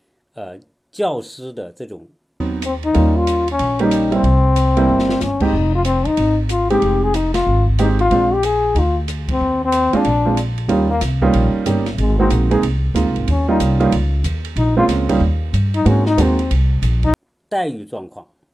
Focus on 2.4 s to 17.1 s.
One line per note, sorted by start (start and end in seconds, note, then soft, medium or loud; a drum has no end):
2.40 2.91 D#2 medium
2.40 2.60 F#3 medium
2.40 2.60 B3 medium
2.40 2.60 C4 medium
2.40 2.60 D#4 medium
2.62 2.74 C4 medium
2.62 hi-hat pedal medium
2.62 ride medium
2.83 3.19 D#4 medium
2.83 ride soft
2.94 3.56 D#2 medium
2.94 3.43 G3 medium
2.94 3.43 A#3 medium
2.94 3.43 C#4 medium
2.94 3.43 F4 medium
2.94 ride medium
3.17 3.48 F4 medium
3.27 hi-hat pedal medium
3.27 ride medium
3.48 ride soft
3.52 3.80 C#4 medium
3.59 4.21 A#1 medium
3.59 ride medium
3.79 4.10 G3 medium
3.79 4.10 A#3 medium
3.79 4.10 C#4 medium
3.79 4.11 D#4 medium
3.79 4.10 G4 medium
3.79 ride soft
3.91 hi-hat pedal medium
3.91 ride medium
4.11 4.22 G3 medium
4.11 4.22 A#3 medium
4.11 4.22 C4 medium
4.11 4.22 E4 medium
4.11 ride soft
4.16 5.24 C4 medium
4.23 4.85 C2 medium
4.23 ride soft
4.56 hi-hat pedal medium
4.56 ride medium
4.77 5.18 G3 medium
4.77 5.19 A#3 medium
4.77 5.18 C4 medium
4.77 5.18 E4 medium
4.77 ride soft
4.89 5.18 G1 medium
4.99 snare medium
5.09 snare medium
5.20 5.51 G1 medium
5.20 5.44 C#4 medium
5.20 snare medium
5.20 hi-hat pedal medium
5.40 5.52 G#3 medium
5.40 5.52 C4 medium
5.40 5.52 D#4 medium
5.40 5.74 D#4 medium
5.40 5.52 G4 medium
5.40 kick medium
5.40 crash medium
5.53 6.02 F1 medium
5.75 5.85 F4 medium
5.85 6.08 C4 medium
5.85 hi-hat pedal medium
5.85 ride medium
6.05 6.17 D#2 medium
6.05 6.38 D#4 loud
6.05 ride soft
6.17 6.79 G#1 medium
6.17 ride medium
6.49 6.69 F4 medium
6.49 hi-hat pedal medium
6.49 ride medium
6.70 7.12 G#3 medium
6.70 7.12 C4 medium
6.70 7.12 D#4 medium
6.70 7.05 G4 medium
6.70 7.12 G4 medium
6.70 ride soft
6.82 7.43 F1 medium
6.82 ride soft
7.04 7.17 G#4 loud
7.14 7.34 D#4 medium
7.14 hi-hat pedal medium
7.14 ride medium
7.34 7.64 F4 medium
7.34 snare medium
7.34 ride medium
7.46 8.08 G#1 medium
7.67 kick soft
7.78 7.97 G#3 medium
7.78 7.98 C4 medium
7.78 7.98 D#4 medium
7.78 7.89 D#4 medium
7.78 7.97 G4 medium
7.78 hi-hat pedal medium
7.78 ride medium
7.99 8.35 F4 medium
7.99 ride soft
8.10 8.72 A#1 medium
8.10 8.30 G#3 medium
8.10 8.30 C4 medium
8.10 8.30 D4 medium
8.10 8.30 F4 medium
8.10 ride medium
8.34 8.46 G4 medium
8.43 8.77 G#4 loud
8.43 hi-hat pedal medium
8.43 ride medium
8.75 9.37 D2 medium
8.75 8.80 D#4 medium
8.75 8.98 F4 medium
8.75 ride medium
9.08 hi-hat pedal medium
9.08 ride medium
9.28 9.60 C4 medium
9.28 kick medium
9.28 ride medium
9.41 9.89 D#2 medium
9.65 9.99 C4 loud
9.72 hi-hat pedal medium
9.72 ride medium
9.93 10.04 G#3 medium
9.93 10.04 C4 medium
9.93 10.04 D4 medium
9.93 10.04 F4 medium
9.93 muted upright bass stroke soft
9.93 ride soft
9.98 10.39 D4 medium
10.05 10.66 A#1 medium
10.05 ride medium
10.26 10.36 G#3 medium
10.26 10.36 C4 medium
10.26 10.36 D4 medium
10.26 10.36 F4 medium
10.37 hi-hat pedal medium
10.37 ride medium
10.58 ride soft
10.68 11.00 D#2 medium
10.68 10.87 G3 medium
10.68 10.89 G3 medium
10.68 10.88 A#3 medium
10.68 10.87 C#4 medium
10.68 10.88 D#4 medium
10.68 10.87 F4 medium
10.68 ride medium
10.90 11.01 A#3 medium
11.01 11.33 C2 medium
11.01 snare soft
11.01 hi-hat pedal medium
11.01 ride medium
11.22 11.64 G3 medium
11.22 11.64 A#3 medium
11.22 11.64 C#4 medium
11.22 11.64 D#4 medium
11.22 11.64 F4 medium
11.22 kick medium
11.33 11.53 A#1 medium
11.33 ride medium
11.54 muted upright bass stroke soft
11.66 11.97 G1 medium
11.66 11.84 G3 medium
11.66 11.84 A#3 medium
11.66 11.85 C#4 medium
11.66 11.84 D#4 medium
11.66 11.85 G4 medium
11.66 hi-hat pedal medium
11.66 ride medium
11.86 snare soft
11.86 ride soft
11.98 12.29 G#1 medium
11.98 12.18 G#3 medium
11.98 ride medium
12.19 12.49 G#3 medium
12.19 12.49 A#3 medium
12.19 12.30 C4 medium
12.19 12.49 C4 medium
12.19 12.49 D#4 medium
12.19 12.50 F#4 medium
12.30 12.61 A#1 medium
12.30 hi-hat pedal medium
12.30 ride medium
12.51 12.62 G#3 medium
12.51 12.62 A#3 medium
12.51 12.62 C4 medium
12.51 12.62 D#4 medium
12.51 12.62 G#4 medium
12.51 ride soft
12.62 12.94 C2 medium
12.62 ride medium
12.94 13.06 D2 medium
12.94 13.27 G#3 medium
12.94 13.27 A#3 medium
12.94 13.27 C4 soft
12.94 13.27 D#4 soft
12.94 13.28 F4 medium
12.94 hi-hat pedal soft
12.94 ride medium
13.06 13.16 C2 medium
13.16 13.27 G#1 medium
13.16 ride soft
13.28 13.59 D#2 medium
13.28 13.48 C#4 medium
13.28 ride medium
13.48 13.78 G3 medium
13.48 13.78 A#3 medium
13.48 13.79 C#4 medium
13.48 13.79 D#4 medium
13.48 13.60 D#4 medium
13.48 13.78 F4 medium
13.60 13.91 C2 medium
13.60 hi-hat pedal medium
13.60 ride medium
13.80 13.91 G3 medium
13.80 13.91 A#3 medium
13.80 13.91 C#4 medium
13.80 13.91 D#4 medium
13.80 13.91 F4 medium
13.80 ride soft
13.92 14.23 C#2 medium
13.92 ride medium
14.24 14.55 D#2 medium
14.24 hi-hat pedal medium
14.24 ride medium
14.45 ride soft
14.56 14.87 A#1 medium
14.56 14.76 D#4 medium
14.56 ride medium
14.77 15.07 G#3 medium
14.77 15.07 A#3 medium
14.77 15.07 C4 medium
14.77 15.07 C#4 medium
14.77 15.07 F4 medium
14.77 14.85 F4 loud
14.88 15.20 C#2 medium
14.88 snare soft
14.88 hi-hat pedal medium
14.88 ride medium
15.09 15.20 G3 medium
15.09 15.20 A#3 medium
15.09 15.20 C#4 medium
15.09 15.20 D#4 medium
15.09 15.20 F4 medium
15.09 kick medium
15.09 ride medium
15.20 15.52 D#2 medium
15.53 15.85 G2 medium
15.53 hi-hat pedal medium
15.53 ride medium
15.74 15.89 D#4 medium
15.74 ride soft
15.85 16.17 G#2 medium
15.85 16.04 G#3 medium
15.85 16.04 A#3 medium
15.85 16.04 C4 medium
15.85 16.06 C#4 medium
15.85 16.04 D#4 medium
15.85 16.04 F#4 medium
15.85 ride medium
16.06 16.23 D#4 loud
16.06 snare soft
16.17 16.49 D#2 medium
16.17 16.36 G#3 medium
16.17 16.36 A#3 medium
16.17 16.36 C4 medium
16.17 16.36 D#4 medium
16.17 16.36 F#4 medium
16.17 hi-hat pedal medium
16.17 ride medium
16.22 16.52 C4 medium
16.39 ride soft
16.51 16.81 C2 medium
16.51 ride medium
16.82 17.13 A#1 medium
16.82 hi-hat pedal soft
16.82 ride medium
17.03 17.14 D#4 loud
17.03 kick medium
17.03 ride soft